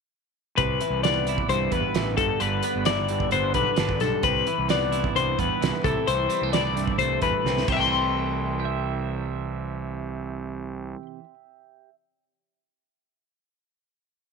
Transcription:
0.57 0.76 C2 medium
0.57 0.81 C3 medium
0.57 1.03 B4 medium
0.57 kick loud
0.57 closed hi-hat medium
0.81 1.94 E3 medium
0.81 closed hi-hat medium
0.90 1.39 C2 medium
1.03 1.72 B3 medium
1.03 1.49 D5 medium
1.03 snare medium
1.03 closed hi-hat medium
1.27 2.19 E4 medium
1.27 closed hi-hat medium
1.38 kick medium
1.48 1.68 C2 loud
1.48 2.15 G2 medium
1.48 1.72 C5 medium
1.48 closed hi-hat medium
1.72 1.81 E2 medium
1.72 2.64 B3 medium
1.72 2.17 B4 medium
1.72 kick medium
1.72 closed hi-hat medium
1.94 2.17 A1 medium
1.94 2.15 E3 medium
1.94 snare medium
1.94 closed hi-hat medium
2.17 2.27 G1 medium
2.17 3.09 G2 medium
2.17 2.40 A4 medium
2.17 kick medium
2.17 closed hi-hat medium
2.40 2.60 G1 medium
2.40 3.55 D3 medium
2.40 2.86 B4 medium
2.40 closed hi-hat medium
2.63 3.31 B3 medium
2.63 closed hi-hat medium
2.75 3.23 G1 medium
2.85 4.02 E4 medium
2.85 3.32 D5 medium
2.85 snare loud
2.85 closed hi-hat medium
3.08 3.98 G2 medium
3.08 closed hi-hat medium
3.20 kick medium
3.31 3.51 G1 medium
3.31 3.98 B3 medium
3.31 3.54 C5 medium
3.31 closed hi-hat medium
3.54 3.64 B1 medium
3.54 4.47 D3 medium
3.54 4.00 B4 medium
3.54 kick medium
3.54 closed hi-hat medium
3.76 4.01 G1 medium
3.76 3.99 D4 medium
3.76 snare loud
3.76 closed hi-hat medium
3.89 kick medium
4.00 4.10 B1 medium
4.00 4.21 G2 medium
4.00 4.24 A4 medium
4.00 snare soft
4.00 closed hi-hat medium
4.23 4.42 C2 medium
4.23 4.46 C3 medium
4.23 4.69 B4 medium
4.23 kick loud
4.23 closed hi-hat medium
4.47 5.61 E3 medium
4.47 closed hi-hat medium
4.58 5.06 C2 medium
4.69 5.38 B3 medium
4.69 5.16 D5 medium
4.69 snare medium
4.69 closed hi-hat medium
4.92 5.86 E4 medium
4.92 closed hi-hat medium
5.04 kick medium
5.15 5.34 C2 medium
5.15 5.81 G2 medium
5.15 5.39 C5 medium
5.15 closed hi-hat medium
5.38 5.48 E2 medium
5.38 5.82 B3 medium
5.38 5.84 B4 medium
5.38 kick medium
5.38 closed hi-hat medium
5.61 5.71 C2 medium
5.61 5.84 E3 medium
5.61 snare medium
5.61 closed hi-hat medium
5.84 5.94 C2 medium
5.84 6.07 C3 medium
5.84 6.06 E3 soft
5.84 6.29 A3 medium
5.84 7.45 C4 medium
5.84 6.53 E4 medium
5.84 6.07 A4 medium
5.84 kick medium
5.84 closed hi-hat medium
6.07 6.27 C2 medium
6.07 7.21 E3 medium
6.07 6.53 C5 medium
6.07 closed hi-hat medium
6.29 6.43 G3 medium
6.29 closed hi-hat medium
6.41 6.90 C2 medium
6.41 6.99 A3 soft
6.53 7.69 E4 medium
6.53 6.98 D5 medium
6.53 snare loud
6.53 closed hi-hat medium
6.76 7.65 G2 medium
6.76 closed hi-hat medium
6.88 kick medium
6.98 7.18 C2 medium
6.98 7.66 A3 medium
6.98 7.22 C5 medium
6.98 closed hi-hat medium
7.22 7.31 E2 medium
7.22 7.66 E3 medium
7.22 7.68 B4 medium
7.22 kick medium
7.22 closed hi-hat medium
7.44 7.67 C2 medium
7.44 7.66 C4 soft
7.44 snare soft
7.58 snare medium
7.68 10.93 C2 medium
7.68 11.19 C3 medium
7.68 7.72 C5 medium
7.68 kick medium
7.68 crash medium
7.72 11.24 E3 medium
7.72 7.80 E5 medium
7.77 8.59 A3 medium
7.77 11.02 G5 medium
7.77 11.06 C6 medium
7.84 11.34 C4 soft
7.89 8.65 E4 soft
8.60 11.89 G4 medium
8.65 11.95 E5 medium

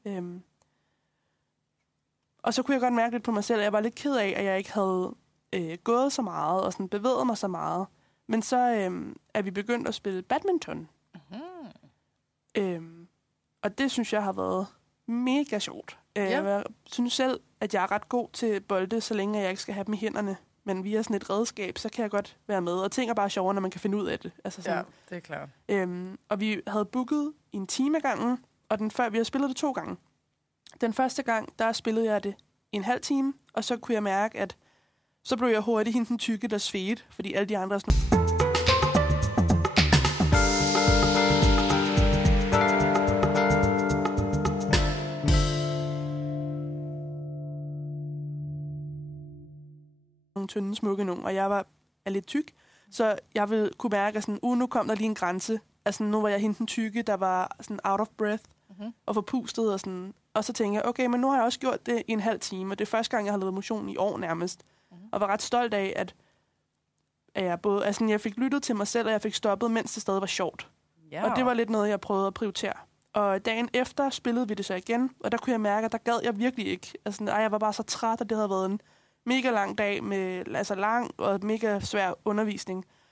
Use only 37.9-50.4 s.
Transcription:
37.90 38.10 B1 medium
38.00 shaker medium
38.12 38.91 E2 loud
38.12 38.41 A4 medium
38.12 low conga medium
38.12 shaker medium
38.28 shaker medium
38.39 38.69 B4 loud
38.39 cross-stick loud
38.39 high conga medium
38.39 shaker medium
38.54 cross-stick medium
38.54 snare medium
38.54 shaker medium
38.67 38.96 C5 medium
38.67 clap loud
38.67 low conga medium
38.67 shaker medium
38.82 cross-stick loud
38.82 high conga medium
38.82 shaker medium
38.95 39.20 D2 loud
38.95 40.02 D5 loud
38.95 shaker loud
39.10 high conga medium
39.10 shaker medium
39.23 low conga medium
39.23 shaker medium
39.38 39.49 E2 medium
39.38 shaker medium
39.49 39.64 E2 medium
39.49 high conga medium
39.49 shaker loud
39.65 cross-stick loud
39.65 shaker medium
39.77 39.92 D2 loud
39.77 clap medium
39.77 shaker medium
39.92 40.04 C2 loud
39.92 snare medium
39.92 high conga medium
39.92 shaker medium
40.05 cross-stick loud
40.05 snare medium
40.05 open hi-hat medium
40.05 high conga medium
40.05 shaker loud
40.20 40.32 D2 loud
40.20 shaker medium
40.32 40.66 G3 loud
40.32 40.66 D4 loud
40.32 40.66 A4 loud
40.32 40.67 A#4 loud
40.32 40.67 F5 loud
40.32 kick loud
40.32 downlifter medium
40.32 low conga medium
40.32 shaker medium
40.48 shaker medium
40.59 high conga medium
40.59 shaker medium
40.75 41.07 G3 medium
40.75 41.08 D4 medium
40.75 41.08 A4 medium
40.75 41.08 A#4 medium
40.75 41.09 F5 loud
40.75 cross-stick medium
40.75 shaker soft
40.87 kick medium
40.87 low conga medium
40.87 shaker medium
41.02 cross-stick medium
41.02 high conga medium
41.02 shaker medium
41.14 41.60 G3 medium
41.14 41.60 D4 medium
41.14 41.60 A4 medium
41.14 41.61 A#4 medium
41.14 41.61 F5 loud
41.14 shaker medium
41.30 high conga medium
41.30 shaker medium
41.42 kick loud
41.42 low conga medium
41.42 shaker medium
41.58 cross-stick medium
41.58 shaker medium
41.69 42.37 G3 medium
41.69 42.37 D4 medium
41.69 42.38 A4 medium
41.69 42.38 A#4 medium
41.69 42.38 G5 medium
41.69 cross-stick medium
41.69 high conga medium
41.69 shaker loud
41.85 shaker medium
41.97 kick medium
41.97 low conga medium
41.97 shaker medium
42.13 high conga medium
42.13 shaker medium
42.25 kick medium
42.25 high conga medium
42.25 shaker loud
42.40 shaker soft
42.52 43.19 G3 loud
42.52 43.20 D4 loud
42.52 43.20 A4 loud
42.52 43.20 A#4 loud
42.52 42.61 E5 loud
42.52 low conga medium
42.52 shaker medium
42.61 43.24 F5 loud
42.68 shaker medium
42.80 high conga medium
42.80 shaker medium
42.95 cross-stick medium
42.95 shaker soft
43.08 low conga medium
43.08 shaker medium
43.23 cross-stick medium
43.23 high conga medium
43.23 shaker soft
43.35 44.24 G3 medium
43.35 44.24 D4 medium
43.35 44.24 A4 medium
43.35 44.25 A#4 medium
43.35 44.25 F5 loud
43.35 shaker medium
43.50 high conga medium
43.50 shaker medium
43.63 low conga medium
43.63 shaker medium
43.78 shaker soft
43.90 high conga medium
43.90 shaker medium
44.05 cross-stick medium
44.05 shaker soft
44.17 low conga medium
44.17 shaker medium
44.33 high conga medium
44.33 shaker medium
44.45 cross-stick medium
44.45 high conga medium
44.45 shaker loud
44.61 shaker soft
44.68 44.87 D3 medium
44.68 44.88 D4 medium
44.73 44.90 F4 medium
44.73 44.91 C5 medium
44.73 kick loud
44.73 snare medium
44.73 high conga medium
44.79 44.92 E5 medium
45.23 48.37 D3 medium
45.23 48.38 D4 medium
45.28 48.39 F4 medium
45.28 48.41 C5 medium
45.28 kick loud
45.28 crash medium
45.28 high conga medium
45.34 48.42 E5 medium

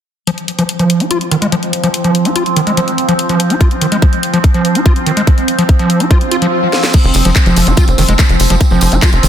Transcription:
0.27 0.30 F3 loud
0.27 6.93 F3 medium
0.27 6.93 C4 medium
0.27 closed hi-hat medium
0.38 closed hi-hat soft
0.48 closed hi-hat medium
0.59 0.64 F3 medium
0.59 closed hi-hat medium
0.69 closed hi-hat medium
0.79 1.02 F3 medium
0.79 closed hi-hat soft
0.90 closed hi-hat medium
1.00 1.05 F#4 loud
1.00 closed hi-hat soft
1.11 1.18 F4 medium
1.11 closed hi-hat medium
1.21 closed hi-hat soft
1.31 1.37 D#3 medium
1.31 closed hi-hat medium
1.42 1.47 G#3 medium
1.42 closed hi-hat medium
1.52 1.55 F3 loud
1.52 closed hi-hat medium
1.63 closed hi-hat soft
1.73 closed hi-hat medium
1.84 1.89 F3 medium
1.84 closed hi-hat medium
1.94 closed hi-hat medium
2.04 2.27 F3 medium
2.04 closed hi-hat soft
2.15 closed hi-hat medium
2.25 2.30 F#4 loud
2.25 closed hi-hat medium
2.36 2.43 F4 medium
2.36 closed hi-hat medium
2.46 closed hi-hat soft
2.56 2.62 D#3 medium
2.56 closed hi-hat medium
2.67 2.72 G#3 medium
2.67 closed hi-hat soft
2.77 2.80 F3 loud
2.77 closed hi-hat medium
2.88 closed hi-hat soft
2.98 closed hi-hat medium
3.09 3.14 F3 medium
3.09 closed hi-hat soft
3.19 closed hi-hat medium
3.29 3.52 F3 medium
3.29 closed hi-hat soft
3.40 closed hi-hat medium
3.50 3.55 F#4 loud
3.50 closed hi-hat medium
3.61 3.68 F4 medium
3.61 kick loud
3.61 closed hi-hat medium
3.71 closed hi-hat soft
3.81 3.87 D#3 medium
3.81 closed hi-hat medium
3.92 3.97 G#3 medium
3.92 closed hi-hat medium
4.02 4.05 F3 loud
4.02 kick loud
4.02 closed hi-hat medium
4.13 closed hi-hat soft
4.23 closed hi-hat medium
4.34 4.39 F3 medium
4.34 closed hi-hat soft
4.44 kick loud
4.44 closed hi-hat medium
4.54 4.77 F3 medium
4.54 closed hi-hat soft
4.65 closed hi-hat medium
4.75 4.80 F#4 loud
4.75 closed hi-hat medium
4.86 4.93 F4 medium
4.86 kick loud
4.86 closed hi-hat medium
4.96 closed hi-hat soft
5.06 5.12 D#3 medium
5.06 closed hi-hat medium
5.17 5.22 G#3 medium
5.17 closed hi-hat medium
5.27 5.30 F3 loud
5.27 kick loud
5.27 closed hi-hat medium
5.38 closed hi-hat soft
5.48 closed hi-hat medium
5.59 5.64 F3 medium
5.59 closed hi-hat soft
5.69 kick loud
5.69 closed hi-hat medium
5.79 6.02 F3 medium
5.79 closed hi-hat soft
5.90 closed hi-hat medium
6.00 6.05 F#4 loud
6.00 closed hi-hat soft
6.11 6.18 F4 medium
6.11 kick loud
6.11 closed hi-hat medium
6.11 swell medium
6.21 closed hi-hat soft
6.31 6.37 F4 medium
6.31 closed hi-hat medium
6.42 6.47 F3 medium
6.42 closed hi-hat medium
6.73 snare medium
6.84 snare medium
6.93 9.28 F3 medium
6.93 6.97 F3 loud
6.93 9.28 C4 medium
6.93 kick loud
6.93 closed hi-hat medium
6.93 crash loud
6.93 tambourine medium
7.04 7.12 F1 medium
7.04 tambourine soft
7.14 7.22 F1 loud
7.14 open hi-hat loud
7.14 tambourine medium
7.25 7.32 F1 medium
7.25 7.30 F3 medium
7.25 closed hi-hat medium
7.25 tambourine soft
7.36 kick loud
7.36 clap loud
7.36 closed hi-hat medium
7.36 tambourine medium
7.46 7.53 F1 medium
7.46 7.68 F3 medium
7.46 closed hi-hat soft
7.46 tambourine soft
7.56 7.64 F1 loud
7.56 open hi-hat loud
7.56 tambourine medium
7.67 7.74 F1 loud
7.67 7.72 F#4 loud
7.67 closed hi-hat medium
7.67 tambourine soft
7.77 7.85 F4 medium
7.77 kick loud
7.77 closed hi-hat medium
7.77 tambourine medium
7.88 7.95 F1 medium
7.88 closed hi-hat soft
7.88 tambourine soft
7.98 8.05 F1 loud
7.98 8.03 D#3 medium
7.98 open hi-hat loud
7.98 tambourine medium
8.09 8.16 F1 medium
8.09 8.14 G#3 medium
8.09 closed hi-hat medium
8.09 tambourine soft
8.19 8.22 F3 loud
8.19 kick loud
8.19 clap loud
8.19 closed hi-hat medium
8.19 tambourine medium
8.29 8.37 F1 medium
8.29 closed hi-hat soft
8.29 tambourine soft
8.40 8.47 F1 loud
8.40 open hi-hat medium
8.40 tambourine medium
8.50 8.57 F1 medium
8.50 8.55 F3 medium
8.50 closed hi-hat medium
8.50 tambourine soft
8.60 kick loud
8.60 closed hi-hat medium
8.60 tambourine soft
8.70 8.78 F1 medium
8.70 8.93 F3 medium
8.70 tambourine soft
8.81 8.89 F1 loud
8.81 open hi-hat loud
8.81 tambourine medium
8.92 8.99 F1 medium
8.92 8.97 F#4 loud
8.92 closed hi-hat medium
8.92 tambourine soft
9.02 9.10 F4 medium
9.02 kick loud
9.02 clap loud
9.02 closed hi-hat medium
9.02 tambourine medium
9.12 9.20 F1 medium
9.12 closed hi-hat soft
9.12 tambourine soft
9.23 9.28 F1 loud
9.23 9.28 D#3 medium
9.23 open hi-hat medium
9.23 tambourine medium

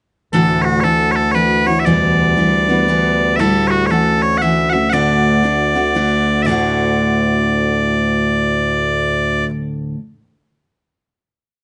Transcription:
0.33 0.84 D2 medium
0.33 9.45 D2 medium
0.33 0.84 A2 medium
0.33 0.83 E3 medium
0.33 0.83 A3 medium
0.33 0.84 D4 medium
0.33 0.84 F#4 medium
0.33 0.62 A4 medium
0.62 0.80 F#4 medium
0.62 0.65 C#5 medium
0.80 1.34 E3 soft
0.80 1.34 A3 soft
0.80 1.11 A4 medium
0.80 0.84 C#5 medium
0.85 1.36 D4 soft
0.85 1.35 F#4 medium
1.11 1.16 C#5 medium
1.16 1.31 A4 medium
1.31 1.67 E3 soft
1.31 1.67 A3 medium
1.31 1.67 B4 medium
1.31 1.35 C#5 medium
1.36 1.66 D4 medium
1.36 1.65 F#4 medium
1.66 1.85 E3 soft
1.66 1.86 A3 soft
1.66 1.86 D4 soft
1.66 1.86 F#4 soft
1.66 1.80 C#5 medium
1.80 1.85 E5 medium
1.85 2.37 E2 medium
1.85 2.38 B2 medium
1.85 2.36 E3 medium
1.85 2.36 G3 medium
1.85 2.37 B3 medium
1.85 2.37 D4 medium
1.85 3.36 D5 medium
2.37 2.69 E3 soft
2.37 2.69 G3 medium
2.37 2.68 B3 medium
2.37 2.67 D4 soft
2.68 2.87 E3 soft
2.68 2.88 G3 soft
2.68 2.88 B3 soft
2.68 2.88 D4 medium
2.88 3.39 E3 medium
2.88 3.39 G3 medium
2.88 3.40 B3 medium
2.88 3.40 D4 medium
3.36 3.91 A2 medium
3.36 3.90 D3 medium
3.36 3.91 G3 medium
3.36 3.91 A3 medium
3.36 3.67 A4 medium
3.36 3.40 E5 medium
3.40 3.91 E4 medium
3.67 3.86 F#4 medium
3.67 3.71 C#5 medium
3.86 4.40 E3 medium
3.86 3.91 C#5 medium
3.91 4.42 A3 soft
3.91 4.41 C#4 soft
3.91 4.43 F#4 medium
3.91 4.22 A4 medium
4.22 4.38 C#5 medium
4.38 4.74 E3 medium
4.38 4.42 F#5 medium
4.42 4.74 A3 medium
4.42 4.73 C#4 medium
4.42 4.72 F#4 medium
4.42 4.70 E5 medium
4.70 4.92 F#4 soft
4.70 4.90 E5 medium
4.70 4.73 F#5 medium
4.74 4.92 A3 soft
4.74 4.93 C#4 soft
4.90 5.44 D2 medium
4.90 5.44 A2 medium
4.90 5.43 D3 medium
4.90 5.44 A3 medium
4.90 5.44 D4 medium
4.90 5.45 F#4 medium
4.90 6.43 D5 medium
4.90 4.93 F#5 medium
5.43 5.76 D3 medium
5.43 5.75 A3 soft
5.43 5.75 D4 medium
5.43 5.74 F#4 medium
5.75 5.94 D3 soft
5.75 5.95 A3 soft
5.75 5.95 D4 soft
5.75 5.95 F#4 soft
5.95 6.47 D3 medium
5.95 6.49 A3 medium
5.95 6.50 D4 medium
5.95 6.51 F#4 medium
6.43 9.95 D2 medium
6.43 9.96 A2 medium
6.43 9.45 D5 medium
6.43 6.46 E5 medium
6.48 9.98 D3 medium
6.48 9.99 A3 medium
6.48 10.00 D4 medium
6.48 10.01 F#4 medium

